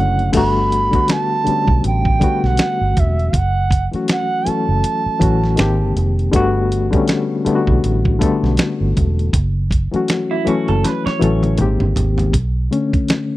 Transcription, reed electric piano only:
Already playing: D3 F#3 A3 C#4 E4
0.33 D3 G3 A3 B3
0.37 F#4
0.91 D3 G3 A3 B3
0.95 F#4
1.45 D3 G3 A3 B3
1.49 C#4
2.20 D3 G3 A3 B3
2.24 F#4
3.91 E3 F#3 A3 C#4
3.96 F#4
4.45 E3 F#3 A3 C#4
4.49 A4
5.19 E3 F#3 A3 C#4
5.23 F#4
5.56 D#3 G#3 A#3 C4
5.60 G4
6.31 D3 G3 A3 B3
6.36 F#4
6.91 D3 G3 A3 B3
6.95 C#4
7.45 D3 G3 A3 B3
7.49 E4
7.55 F#4
8.19 D3 G3 A3 B3
8.23 A4
9.91 E3 F#3 A3 C#4
9.96 F#4
10.45 E3 F#3 A3 C#4
10.49 E4
11.19 E3 F#3 A3 C#4
11.24 A4
11.57 D#3 G#3 A#3 C4
11.62 G4
12.71 D3 A3 C#4

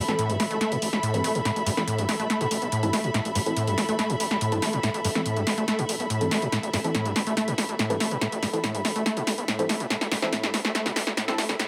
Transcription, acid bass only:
0.19 A2
0.29 G2
0.40 A3
0.51 A3
0.61 A3
0.72 A2
1.03 A2
1.14 G2
1.24 A3
1.35 A2
1.45 A2
1.66 G2
1.87 A2
1.98 G2
2.09 A3
2.20 A3
2.30 A3
2.41 A2
2.72 A2
2.83 G2
2.93 A3
3.04 A2
3.14 A2
3.35 G2
3.57 A2
3.67 G2
3.78 A3
3.89 A3
3.99 A3
4.10 A2
4.41 A2
4.52 G2
4.62 A3
4.73 A2
4.83 A2
5.05 G2
5.26 A2
5.37 G2
5.47 A3
5.58 A3
5.68 A3
5.79 A2
6.10 A2
6.21 G2
6.31 A3
6.42 A2
6.52 A2
6.74 G2
6.95 A2
7.06 G2
7.16 A3
7.27 A3
7.37 A3
7.48 A2
7.79 A2
7.90 G2
8.00 A3
8.11 A2
8.22 A2
8.43 G2
8.64 A2
8.75 G2
8.85 A3
8.96 A3
9.06 A3
9.17 A2
9.48 A2
9.59 G2
9.69 A3
9.80 A2
9.91 A2
10.12 G2
10.33 A2
10.44 G2
10.54 A3
10.65 A3
10.75 A3
10.86 A2
11.17 A2
11.28 G2
11.38 A3
11.49 A2
11.59 A2

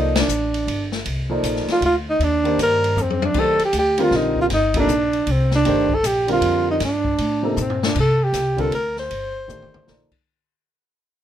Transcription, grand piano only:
Already playing: F3 A#3 D#4 A4 D5
1.30 F3 A#3 D#4 A4 D5
2.44 D#3 A#3 D4 G4 C5
3.34 D#3 A3 D4 G4 C5
3.98 D3 G3 C4 F4 A#4
4.75 C3 F3 A#3 D#4 A4
5.65 D#3 A3 D4 G4 C5
6.27 D3 G3 C4 F4 A#4
7.43 C3 F3 A#3 D#4 A4
8.56 D3 G3 C4 F4 A#4
9.48 D#3 A3 D4 G4 C5
9.86 F3 A#3 D#4 A4 D5

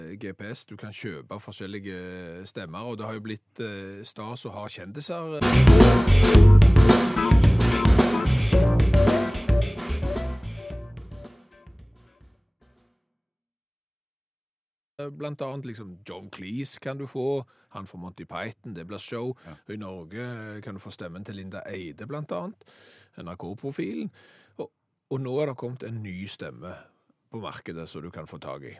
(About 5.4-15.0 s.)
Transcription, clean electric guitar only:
5.41 muted clean electric guitar stroke
5.67 A#3 F4 A4
5.80 A#3 F4 A#4
6.08 muted clean electric guitar stroke
6.22 A#3 F4 A4
6.34 A#3 F4 A4
6.62 muted clean electric guitar stroke
6.76 A#3 F4 A4
7.04 muted clean electric guitar stroke
7.16 A#3 F4 A4
7.31 muted clean electric guitar stroke
7.58 muted clean electric guitar stroke
7.71 A#3 F4 A4
7.86 muted clean electric guitar stroke
7.99 muted clean electric guitar stroke
8.12 A#3 F4 A4
8.25 muted clean electric guitar stroke
8.39 muted clean electric guitar stroke
8.52 F4 G4 D5
8.79 muted clean electric guitar stroke
8.93 F4 G4 D5
9.06 F4 G4 E5
9.33 muted clean electric guitar stroke
9.48 F4 G4 D5
9.76 muted clean electric guitar stroke
10.02 F4 G4 D5
10.15 F4 G4 E5
10.43 muted clean electric guitar stroke
10.57 F4 G4 D5
10.70 F4 G4 D5
10.97 muted clean electric guitar stroke
11.11 F4 G4 D5
11.38 muted clean electric guitar stroke
11.51 F4 G4 D5
11.66 muted clean electric guitar stroke
11.93 muted clean electric guitar stroke
12.06 F4 G4 D5
12.20 muted clean electric guitar stroke
12.33 muted clean electric guitar stroke
12.48 muted clean electric guitar stroke
12.60 F4 G4 D5
12.75 muted clean electric guitar stroke

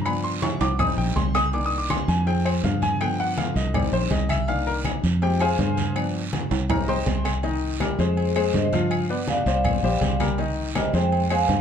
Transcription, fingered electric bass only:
Already playing: G2
0.61 C2
0.98 A#1
1.16 C2
2.08 F2
2.63 G2
3.56 C2
3.92 A#1
4.11 C2
5.03 F2
5.59 G2
6.51 C2
7.07 C2
7.99 F2
8.54 G2
9.46 C2
9.83 A#1
10.01 C2
10.93 F2
11.49 G2

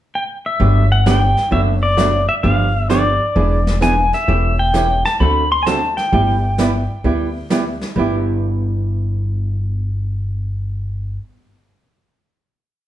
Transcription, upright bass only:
0.60 G1
1.52 F#1
2.44 G1
3.36 E1
4.28 E1
5.20 D2
6.13 G1
7.04 D2
7.96 G1

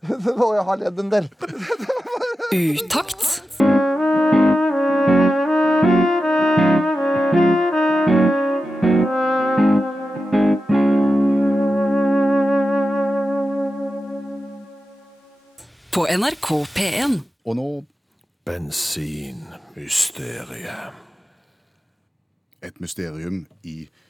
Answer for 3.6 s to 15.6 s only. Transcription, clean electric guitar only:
Already playing: G#3 C4 D#4 G#4
4.16 muted clean electric guitar stroke
4.32 G#3 C4 D#4 G#4
5.07 F#3 A#3 C#4 F#4
5.82 F#3 A#3 C#4 F#4
6.41 muted clean electric guitar stroke
6.57 F3 G#3 C#4 F4
7.16 muted clean electric guitar stroke
7.32 F3 G#3 C#4 F4
8.07 F#3 A#3 D#4 F#4
8.82 F#3 A#3 D#4 F#4
9.57 G#3 C4 D#4 G#4
10.16 muted clean electric guitar stroke
10.32 G#3 C4 D#4 G#4
10.69 G#3 C#4 F4
10.74 G#4

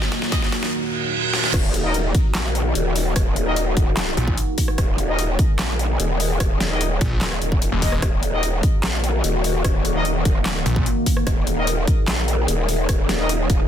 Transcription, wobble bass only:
1.54 D#1
2.35 A#1
2.75 D#1
3.16 D#1
3.77 D#1
4.78 D#1
5.59 A#1
6.00 D#1
6.40 D#1
7.21 D#1
7.42 D#1
8.02 D#1
8.84 A#1
9.24 D#1
9.65 D#1
10.25 D#1
11.27 D#1
12.08 A#1
12.48 D#1
12.89 D#1
13.50 D#1

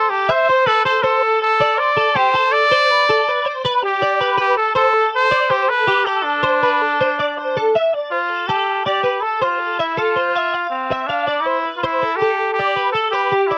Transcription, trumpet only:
Already playing: A4
0.10 G4
0.31 C5
0.67 A4
0.85 C5
1.03 A4
1.42 A4
1.79 D5
2.16 C5
2.52 D5
3.85 G4
4.40 G4
4.57 A4
4.76 A4
5.15 C5
5.51 G4
5.69 B4
6.06 G4
6.24 D4
8.11 F4
8.47 G4
8.85 G4
9.21 A4
9.43 F4
9.80 E4
9.99 F4
10.70 C4
11.07 D4
11.41 E4
11.77 F4
11.84 E4
12.16 G4
12.54 G4
12.92 A4
13.11 G4
13.47 E4

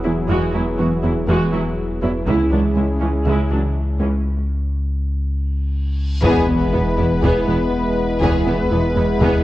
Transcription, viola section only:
0.03 F#3 E4
0.29 G#3 F#4
0.54 F#3 E4
0.78 G#3 F#4
1.03 F#3 E4
1.28 G#3 F#4
1.53 F#3 E4
2.02 F#3 E4
2.27 G#3 E4
2.52 F#3 D4
2.76 G#3 E4
3.00 E3 C#4
3.26 G#3 E4
3.50 F#3 D4
4.00 E3 C#4
6.24 B3
6.49 B3
6.73 B3
6.98 B3
7.23 B3
7.48 B3
8.22 B3
8.47 B3
8.72 B3
8.96 B3
9.21 B3

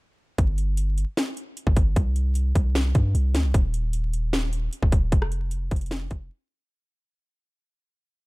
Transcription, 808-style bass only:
0.38 G1
1.67 G1
1.76 G1
1.96 C2
2.55 C2
2.95 G2
3.15 C2
3.34 D2
3.44 C2
3.54 D#1
4.83 D#1
4.92 D#1
5.12 F1
5.71 F1
6.11 F1

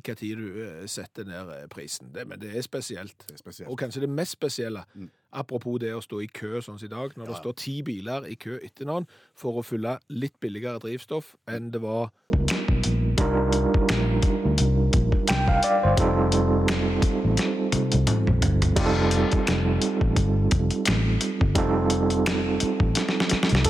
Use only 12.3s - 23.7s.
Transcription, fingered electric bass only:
12.34 C#2
12.69 B1
12.85 A#1
13.19 C2
13.75 muted fingered electric bass stroke
13.90 A#1
14.45 D2
14.60 C2
14.95 A#1
15.30 C2
15.84 G1
15.98 F1
17.03 muted fingered electric bass stroke
17.24 A1
17.74 muted fingered electric bass stroke
17.94 C2
18.29 A#1
18.44 G1
18.78 F1
19.34 muted fingered electric bass stroke
19.48 F1
20.02 A1
20.17 G1
20.53 F1
20.88 A1
21.42 G1
21.57 F1
22.62 muted fingered electric bass stroke
22.81 A1
23.32 muted fingered electric bass stroke
23.52 C2

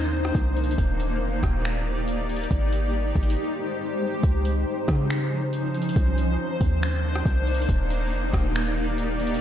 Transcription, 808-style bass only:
Already playing: D#2
0.35 C2
0.78 D#1
1.21 F1
1.43 D#1
2.51 G#1
3.16 G#1
4.24 C#2
4.88 C#3
5.96 C2
6.61 D#2
7.26 C2
7.69 D#1
8.12 F1
8.33 D#1

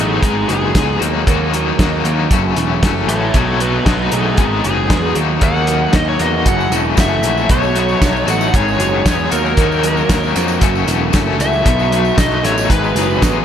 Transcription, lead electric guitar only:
Already playing: D#4 G#4
0.23 D#4 G#4
0.49 G#4
3.09 A4 C#5
3.35 A4 C#5
3.60 F#4 B4
3.85 F#4 B4
4.13 D#4 G#4
4.40 D#4 G#4
4.65 G#4
5.44 F#5
5.96 D#5
6.09 C#5
6.22 D#5
6.47 F#5
7.01 E5
7.51 C#5
8.30 F#5
8.56 C#5
9.09 C#5
9.32 A#4
11.41 E5
12.18 D#5
12.45 C#5
12.70 B4

